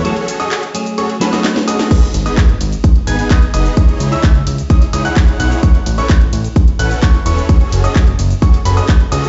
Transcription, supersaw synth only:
X:1
M:4/4
L:1/16
Q:1/4=129
K:G#phr
V:1 name="Supersaw synth"
[CFGAc]3 [CFGAd]2 z3 [CFGAc] z [CFGAB] [CFGAd] z2 [CFGAd]2 | [B,DGBd] z2 [B,DGBd] z6 [B,DGBg]2 [B,DGBd] z [B,DGBd]2 | [DEGcd]3 [DEGce]2 z3 [DEGcd] z [DEGcd] [DEGcf]3 [DEGcf]2 | [CEABc] z2 [CEABc] z6 [CEABf]2 [CEABc] z [CEABc]2 |
[CFGAc]3 [CFGAd]2 z3 [CFGAc] z [CFGAB] [CFGAd] z2 [CFGAd]2 |]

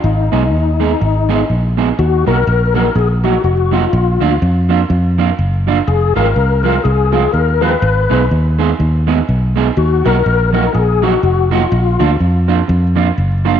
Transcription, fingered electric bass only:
X:1
M:4/4
L:1/8
Q:"Swing" 1/4=123
K:Ebm
V:1 name="Fingered electric bass" clef=bass
A,,, C,, E,,2 A,,,2 B,,,2 | E,, C,, B,,,2 B,,,2 F,,,2 | B,,, =D,, F,,2 F,,2 G,,,2 | F,,, A,,, =C,,2 C,,2 E,,2 |
A,,, C,, E,,2 E,,2 C,,2 | E,, C,, B,,,2 B,,,2 F,,,2 | B,,, =D,, F,,2 F,,2 G,,,2 |]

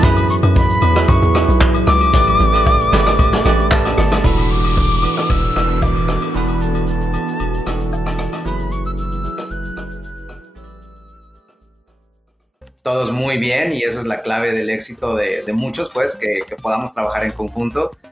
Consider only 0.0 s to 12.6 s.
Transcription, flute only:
X:1
M:4/4
L:1/16
Q:1/4=114
K:Edor
V:1 name="Flute"
b2 c'2 b4 c'4 z2 d'2- | d'12 a4 | b2 d'6 e'4 d'4 | b2 a2 a8 a4 |
b2 c' e' e'4 f'4 f'4 | e'12 z4 |]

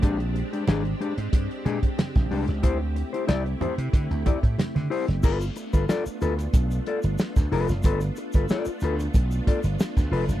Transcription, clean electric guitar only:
X:1
M:4/4
L:1/16
Q:1/4=92
K:Gmix
V:1 name="Clean electric guitar"
[_A,DG] z2 [A,DG] [A,D_A] z [A,DG] z3 [A,DA] z3 [A,DG] z | [EGc] z2 [EGc] [EGd] z [EGc] z3 [EGd] z3 [EGc] z | [FAB] z2 [FAB] [FAd] z [FAB] z3 [FAd] z3 [FAB] z | [FAB] z2 [FAB] [FAd] z [FAB] z3 [FAd] z3 [FAB] z |]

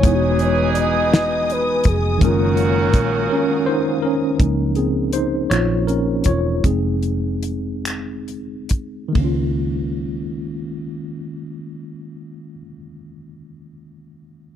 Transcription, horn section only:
X:1
M:6/8
L:1/8
Q:3/8=51
K:Db
V:1 name="Horn section"
[=E,^G,^D^G]4- [E,G,DG] z | [E,G,DG]4- [E,G,DG] z | z6 | z6 |
z6 | z6 |]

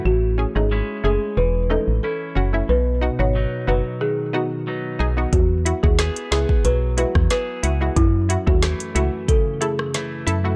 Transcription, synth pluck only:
X:1
M:4/4
L:1/16
Q:1/4=91
K:E
V:1 name="Synth pluck"
z2 [CG] [A,CD] z2 [A,CG] z3 [A,CD] z3 [CF] [A,CE] | z2 [DF] [B,DF] z2 [B,DF] z3 [B,DF] z3 [DG] [B,DF] | z2 [EF] [G,EF] z2 [G,EG] z3 [G,EF] z3 [EF] [G,EF] | z2 [EF] [A,EF] z2 [A,EF] z3 [A,EA] z3 [EA] [A,EF] |]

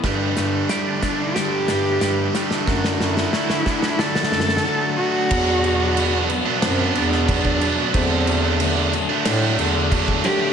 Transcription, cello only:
X:1
M:4/4
L:1/8
Q:1/4=91
K:Bphr
V:1 name="Cello"
z D3 G4 | z E3 A3 F- | F3 B, C D D2 | C2 z4 z G |]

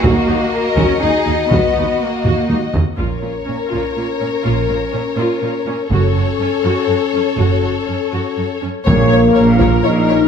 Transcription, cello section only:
X:1
M:3/4
L:1/8
Q:1/4=123
K:Gb
V:1 name="Cello section" clef=bass
B,3 D E2 | C2 B,2 z2 | B,, B,, B,, B,, B,, B,, | B,, B,, B,, B,, B,, B,, |
G,, G,, G,, G,, G,, G,, | G,, G,, G,, G,, G,, G,, | B,,2 B,,2 B,,2 |]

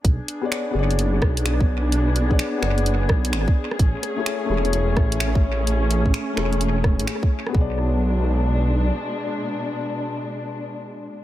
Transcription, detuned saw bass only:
X:1
M:4/4
L:1/16
Q:"Swing 16ths" 1/4=128
K:Bdor
V:1 name="Detuned saw bass" clef=bass
B,,, z4 z F,,,4 B,,,2 B,,,4- | B,,,4 z2 F,,,4 B,,,2 G,,, z3 | A,,, z4 z E,,,4 A,,,2 A,,,4- | A,,,4 z2 E,,,4- E,,, A,,, z4 |
B,,,12 z4 | z16 |]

